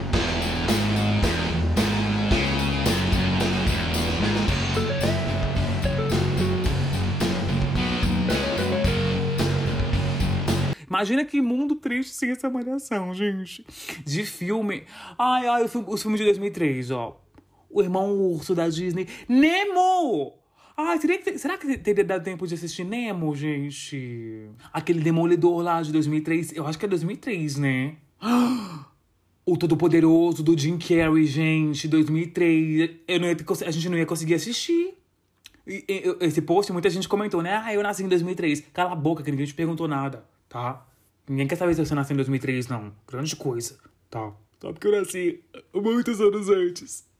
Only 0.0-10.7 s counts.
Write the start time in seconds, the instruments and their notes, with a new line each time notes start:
0.13 fingered electric bass E1, distorted electric guitar E2, kick, snare, crash
0.28 tambourine
0.42 tambourine
0.67 fingered electric bass G#1, distorted electric guitar G#2, snare, open hi-hat, tambourine
0.96 tambourine
1.23 fingered electric bass E1, distorted electric guitar E2, kick, snare, open hi-hat, tambourine
1.50 fingered electric bass E1, distorted electric guitar E2
1.76 fingered electric bass G#1, distorted electric guitar G#2, snare, open hi-hat, tambourine
1.92 tambourine
2.31 fingered electric bass C#2, distorted electric guitar C#3, kick, snare, open hi-hat, tambourine
2.46 tambourine
2.59 tambourine
2.72 tambourine
2.84 fingered electric bass F#1, distorted electric guitar F#2, snare, open hi-hat, tambourine
2.99 tambourine
3.12 fingered electric bass F#1, distorted electric guitar F#2, kick, tambourine
3.40 snare, open hi-hat, tambourine
3.53 tambourine
3.67 fingered electric bass E1, distorted electric guitar E2, kick, tambourine
3.94 snare, tambourine
4.08 snare, tambourine
4.20 fingered electric bass G#1, distorted electric guitar G#2, snare
4.35 snare, tambourine
4.47 fingered electric bass F#1, distorted electric guitar F#2 C#3 F#3, kick, crash, tambourine
4.74 distorted electric guitar F#2 C#3, electric slide guitar A4, tambourine
4.90 electric slide guitar C#5
4.99 fingered electric bass F#1, distorted electric guitar F#2 C#3, electric slide guitar E5, open hi-hat, tambourine
5.04 snare
5.27 fingered electric bass F#1, distorted electric guitar F#2 C#3, tambourine
5.43 kick
5.55 fingered electric bass F#1, distorted electric guitar F#2 C#3, kick, open hi-hat, tambourine
5.82 fingered electric bass F#1, distorted electric guitar F#2 C#3, electric slide guitar C#5, kick, tambourine
5.98 electric slide guitar A4
6.09 fingered electric bass F#1, distorted electric guitar F#2 C#3, snare, open hi-hat, tambourine
6.13 electric slide guitar F#4
6.36 fingered electric bass F#1, distorted electric guitar F#2 C#3, tambourine
6.41 electric slide guitar F#4
6.64 fingered electric bass F#1, distorted electric guitar F#2 C#3, kick, open hi-hat, tambourine
6.91 fingered electric bass F#1, distorted electric guitar F#2 C#3, tambourine
7.20 fingered electric bass F#1, distorted electric guitar F#2 C#3, snare, open hi-hat, tambourine
7.47 fingered electric bass F#1, distorted electric guitar F#2 C#3, tambourine
7.62 kick
7.75 fingered electric bass B1, distorted electric guitar B2 F#3 B3, kick, open hi-hat, tambourine
8.03 fingered electric bass D#2, distorted electric guitar B2 F#3, kick, tambourine
8.29 fingered electric bass C#2, distorted electric guitar C#3 G#3 C#4, electric slide guitar B4, snare, open hi-hat, tambourine
8.43 electric slide guitar C#5
8.56 fingered electric bass F#2, distorted electric guitar C#3 G#3, electric slide guitar B4, tambourine
8.72 electric slide guitar C#5
8.84 fingered electric bass F#1, distorted electric guitar F#2 C#3 F#3, electric slide guitar A#4, kick, open hi-hat, tambourine
9.13 distorted electric guitar F#2 C#3
9.38 fingered electric bass F#1, distorted electric guitar F#2 C#3, snare, open hi-hat, tambourine
9.65 fingered electric bass F#1, distorted electric guitar F#2 C#3, tambourine
9.80 kick
9.93 fingered electric bass F#1, distorted electric guitar F#2 C#3, kick, open hi-hat, tambourine
10.20 fingered electric bass F#1, distorted electric guitar F#2 C#3, kick, tambourine
10.46 fingered electric bass F#1, distorted electric guitar F#2 C#3, snare, open hi-hat, tambourine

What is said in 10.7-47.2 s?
Imagina que mundo triste sem essa malhação, gente. De filme. Ai, ai, os filmes de 2003, ó. O Irmão Urso da Disney. Nemo! Ai, será que, será que teria dado tempo de assistir Nemo, gente? Aquele Demolidor lá de 2003. Eu acho que é 2003, né? O Todo-Poderoso do Jim Carrey, gente, 2003. Eu não ia, a gente não ia conseguir assistir. E, esse post, muita gente comentou, né? Ah, eu nasci em 2003. Cala a boca, que ninguém te perguntou nada, tá? Ninguém quer saber se você nasceu em 2003, não. Grande coisa, tá? Só porque eu nasci muitos anos antes.